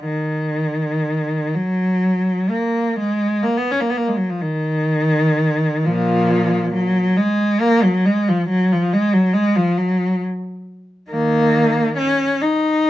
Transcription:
0.05 D#3
1.55 F#3
2.50 A#3
2.99 G#3
3.43 A#3
3.57 B3
3.71 C#4
3.81 A#3
3.90 B3
3.97 A#3
4.08 G#3
4.17 F#3
4.30 F3
4.41 D#3
5.86 A#2 F3
6.73 F#3
7.17 G#3
7.61 A#3
7.83 F#3
8.05 G#3
8.29 F3
8.49 F#3
8.72 F3
8.93 G#3
9.14 F#3
9.33 G#3
9.56 F3
9.78 F#3
11.10 D#3 A#3
11.97 C#4
12.42 D#4

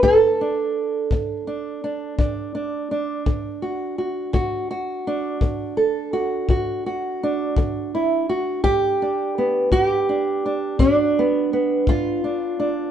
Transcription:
Already playing: D4
0.03 D3 A4, kick
0.41 D4
1.11 D3, kick
1.47 D4
1.84 D4
2.18 D3 D4, kick
2.31 G4
2.55 D4
2.91 D4
3.26 D3, kick
3.62 F#4
3.98 F#4
4.33 D3 F#4, kick
4.71 F#4
5.07 D4
5.41 D3, kick
5.77 A4
6.13 F#4
6.49 D3 F#4, kick
6.86 F#4
7.23 D4
7.56 D3, kick
7.95 E4
8.29 F#4
8.64 G2 G4, kick
9.02 D4
9.38 B3
9.72 G2 F#4, kick
9.83 G4
10.09 D4
10.46 D4
10.79 G2 D4, kick
10.91 F#4
11.19 B3
11.53 B3
11.87 G2 F4, kick
12.24 D4
12.60 D4

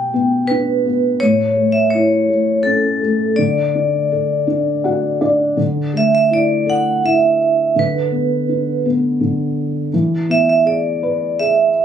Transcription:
Already playing: B2 B3 G4 G5
0.13 B3
0.47 D4 B4
0.85 B3
1.20 A2 C#5
1.56 A3
1.72 E5
1.90 E4 C#5
2.29 A3
2.63 C#4 A4
3.02 A3
3.36 D3 D5
3.75 D4
4.11 A4
4.47 D4
4.84 F#4 F#5
5.21 D4 D5
5.57 D3
5.93 A3 E5
6.15 E5
6.30 E4 D5
6.66 A4
6.70 F#5
7.03 E4 E5
7.75 D3 B4
8.12 B3
8.49 D4
8.85 B3
9.20 D3
9.93 E3
10.29 B3 E5
10.49 E5
10.65 G#4 D5
11.03 B4
11.39 G#4 E5

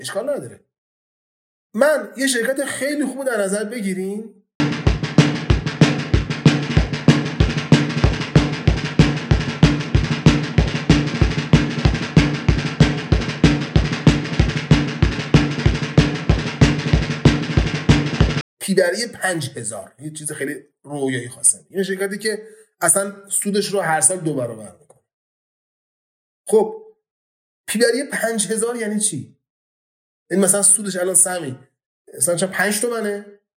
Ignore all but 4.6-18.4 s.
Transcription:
4.71 snare
4.86 kick, snare
5.03 snare
5.18 snare, hi-hat pedal
5.34 snare
5.50 kick, snare
5.66 snare
5.81 snare, hi-hat pedal
5.98 snare
6.13 kick, snare
6.30 snare
6.46 snare, hi-hat pedal
6.61 snare
6.69 snare
6.77 kick, snare
6.92 snare
7.08 snare, hi-hat pedal
7.25 snare
7.40 kick, snare
7.48 snare
7.56 snare
7.72 snare, hi-hat pedal
7.89 snare
7.96 snare
8.04 kick, snare
8.12 snare
8.20 snare
8.36 kick, snare, hi-hat pedal
8.52 snare
8.67 kick, snare
8.76 snare
8.84 snare
8.99 kick, snare, hi-hat pedal
9.15 snare
9.31 kick, snare
9.39 snare
9.48 snare
9.63 kick, snare, hi-hat pedal
9.79 snare
9.95 kick, snare
10.03 snare
10.10 snare
10.26 kick, snare, hi-hat pedal
10.42 snare
10.58 kick, snare
10.66 snare
10.74 snare
10.90 kick, snare, hi-hat pedal
11.06 snare
11.14 snare
11.21 kick, snare
11.30 snare
11.37 snare
11.53 kick, snare, hi-hat pedal
11.69 snare
11.77 snare
11.85 kick, snare
11.93 snare
12.01 snare
12.17 kick, snare, hi-hat pedal
12.33 snare
12.48 kick, snare
12.57 snare
12.65 snare
12.80 kick, snare, hi-hat pedal
12.96 snare
13.12 kick, snare
13.20 snare
13.28 snare
13.44 kick, snare, hi-hat pedal
13.60 snare
13.76 kick, snare
13.84 snare
13.91 snare
14.07 kick, snare, hi-hat pedal
14.23 snare
14.32 snare
14.39 kick, snare
14.48 snare
14.55 snare
14.71 kick, snare, hi-hat pedal
14.87 snare
15.02 kick, snare
15.11 snare
15.18 snare
15.34 kick, snare, hi-hat pedal
15.50 snare
15.58 snare
15.66 kick, snare
15.73 snare
15.82 snare
15.98 kick, snare, hi-hat pedal
16.14 snare
16.29 kick, snare
16.38 snare
16.45 snare
16.61 kick, snare, hi-hat pedal
16.78 snare
16.86 snare
16.93 kick, snare
17.01 snare
17.09 snare
17.25 kick, snare, hi-hat pedal
17.41 snare
17.49 snare
17.57 kick, snare
17.65 snare
17.73 snare
17.89 kick, snare, hi-hat pedal
18.05 snare
18.13 snare
18.20 kick, snare
18.29 snare
18.36 snare

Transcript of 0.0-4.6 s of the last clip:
اشکال نداره. من یه شرکت خیلی خوب در نظر بگیریم